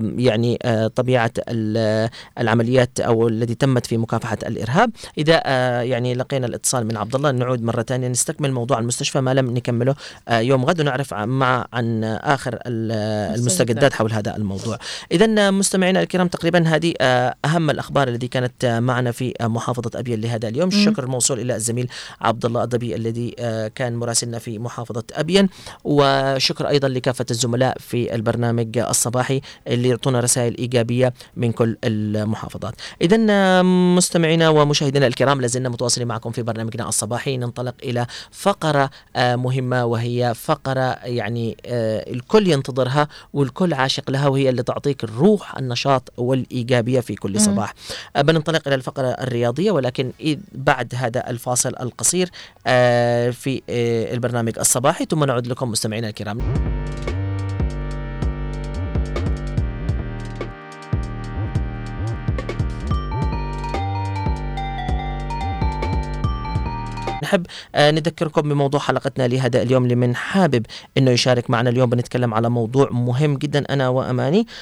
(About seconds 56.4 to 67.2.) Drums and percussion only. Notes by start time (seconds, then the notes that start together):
56.55 kick, closed hi-hat
56.87 closed hi-hat
56.92 closed hi-hat
56.97 closed hi-hat
57.02 closed hi-hat
57.07 snare, closed hi-hat
57.39 closed hi-hat
57.49 closed hi-hat
57.60 kick
57.70 closed hi-hat
57.91 closed hi-hat
58.22 kick, closed hi-hat
58.53 closed hi-hat
58.64 closed hi-hat
58.74 closed hi-hat
58.95 kick
59.05 closed hi-hat
59.16 snare
59.26 kick, closed hi-hat
59.37 closed hi-hat
59.47 closed hi-hat
59.57 kick, closed hi-hat
59.89 kick, closed hi-hat
60.20 closed hi-hat
60.25 closed hi-hat
60.30 closed hi-hat
60.36 closed hi-hat
60.41 snare, closed hi-hat
60.72 closed hi-hat
60.82 closed hi-hat
60.93 kick
61.03 closed hi-hat
61.24 closed hi-hat
61.55 kick, closed hi-hat
61.86 closed hi-hat
62.07 closed hi-hat
62.28 kick
62.39 cross-stick, snare, closed hi-hat
62.49 snare
62.59 kick, closed hi-hat
62.70 open hi-hat
62.80 closed hi-hat
62.87 kick, closed hi-hat
62.94 closed hi-hat
63.22 kick, closed hi-hat
63.53 closed hi-hat
63.58 closed hi-hat
63.64 closed hi-hat
63.69 closed hi-hat
63.74 snare, closed hi-hat
64.05 closed hi-hat
64.16 closed hi-hat
64.26 kick
64.36 closed hi-hat
64.57 closed hi-hat
64.89 kick, closed hi-hat
65.20 closed hi-hat
65.30 closed hi-hat
65.41 closed hi-hat
65.62 kick
65.72 closed hi-hat
65.82 snare
65.93 kick, closed hi-hat
66.03 closed hi-hat
66.14 closed hi-hat
66.24 kick, closed hi-hat
66.55 kick, closed hi-hat
66.87 closed hi-hat
66.92 closed hi-hat
66.97 closed hi-hat
67.02 closed hi-hat
67.07 snare, closed hi-hat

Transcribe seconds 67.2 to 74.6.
نحب نذكركم بموضوع حلقتنا لهذا اليوم لمن حابب إنه يشارك معنا اليوم. بنتكلم على موضوع مهم جدا أنا وأماني